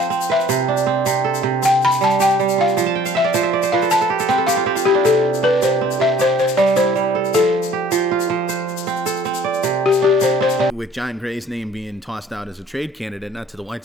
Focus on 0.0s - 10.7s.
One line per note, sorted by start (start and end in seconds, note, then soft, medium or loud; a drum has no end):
0.00 0.54 F3 medium
0.00 0.86 F4 medium
0.00 1.10 C5 medium
0.00 0.31 F5 medium
0.00 shaker soft
0.10 0.86 C4 medium
0.10 shaker soft
0.21 shaker medium
0.30 0.93 B4 medium
0.30 0.66 E5 medium
0.40 shaker soft
0.49 1.05 C3 medium
0.49 shaker medium
0.68 2.36 D4 medium
0.77 shaker soft
0.87 1.62 C4 medium
1.06 1.42 C3 medium
1.06 shaker medium
1.24 2.56 A4 medium
1.35 shaker soft
1.43 2.82 C3 medium
1.62 3.42 C4 medium
1.62 1.82 G5 loud
1.62 shaker medium
1.82 2.03 B5 loud
1.82 shaker soft
1.92 shaker medium
2.01 2.38 G3 medium
2.01 2.22 A5 loud
2.01 shaker soft
2.10 shaker soft
2.20 3.61 G4 medium
2.20 2.56 G5 loud
2.20 shaker medium
2.40 2.82 G3 medium
2.40 shaker soft
2.49 shaker soft
2.58 3.21 F4 medium
2.58 2.95 F5 medium
2.68 shaker soft
2.77 3.33 F3 medium
2.77 shaker medium
2.86 3.73 A5 medium
2.95 3.88 G5 medium
3.05 3.49 F5 medium
3.05 shaker soft
3.15 3.40 E5 medium
3.15 3.75 E5 medium
3.24 3.53 D5 medium
3.34 3.72 F3 medium
3.34 3.63 C5 medium
3.34 shaker medium
3.43 3.79 E5 medium
3.53 4.64 D5 medium
3.63 3.98 C5 medium
3.63 shaker soft
3.72 5.10 F3 medium
3.72 3.91 B4 medium
3.72 3.90 F5 medium
3.82 4.01 A4 medium
3.82 shaker soft
3.91 4.28 B4 medium
3.91 4.27 A5 loud
3.91 shaker medium
4.01 4.19 A4 medium
4.01 shaker soft
4.10 4.47 G4 medium
4.19 4.37 A4 medium
4.19 shaker medium
4.29 4.66 C4 medium
4.29 4.72 B4 medium
4.29 4.49 G5 medium
4.29 shaker soft
4.38 5.70 A4 medium
4.47 4.66 G4 medium
4.47 5.01 F5 medium
4.47 shaker medium
4.57 4.75 F4 medium
4.66 5.81 C4 medium
4.66 6.08 G4 medium
4.75 6.27 F4 medium
4.75 shaker medium
4.85 6.42 E4 medium
4.85 5.06 G4 medium
4.95 5.42 D4 medium
5.05 5.61 C3 medium
5.05 5.41 A4 medium
5.05 shaker medium
5.34 shaker soft
5.43 7.11 D4 medium
5.43 5.63 B4 medium
5.62 5.99 C3 medium
5.62 6.02 C5 medium
5.62 shaker medium
5.81 7.61 C4 medium
5.91 shaker soft
6.00 7.39 C3 medium
6.00 6.21 E5 medium
6.19 7.60 G4 medium
6.19 6.29 C5 loud
6.19 shaker medium
6.39 6.59 C5 medium
6.39 shaker soft
6.48 shaker soft
6.57 6.94 G3 medium
6.57 6.77 D5 medium
6.57 shaker soft
6.67 shaker soft
6.76 7.40 E4 medium
6.76 7.30 C5 loud
6.76 shaker medium
6.95 7.39 G3 medium
6.95 shaker soft
7.15 8.47 A4 medium
7.25 shaker soft
7.34 7.90 F3 medium
7.34 8.83 A4 medium
7.34 shaker medium
7.63 shaker soft
7.73 9.14 G4 medium
7.92 8.29 F3 medium
7.92 shaker medium
8.11 9.63 F4 medium
8.20 shaker soft
8.30 9.69 F3 medium
8.49 9.68 C5 medium
8.49 shaker medium
8.68 shaker soft
8.77 shaker medium
8.87 9.25 C4 medium
8.87 shaker soft
8.96 shaker soft
9.06 10.38 A4 medium
9.06 shaker medium
9.16 shaker soft
9.25 10.40 C4 medium
9.25 shaker soft
9.34 shaker medium
9.44 10.55 D5 medium
9.54 shaker soft
9.63 10.20 C3 medium
9.63 shaker medium
9.86 10.02 G4 medium
9.92 shaker soft
10.02 10.70 D4 medium
10.02 10.23 G4 medium
10.21 10.58 C3 medium
10.21 10.41 C5 medium
10.21 shaker medium
10.41 10.70 C4 medium
10.41 10.61 C5 medium
10.50 shaker soft
10.59 10.70 C3 medium
10.59 10.70 D5 medium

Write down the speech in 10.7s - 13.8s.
with Jon Gray's name being tossed out as a trade candidate, not to the White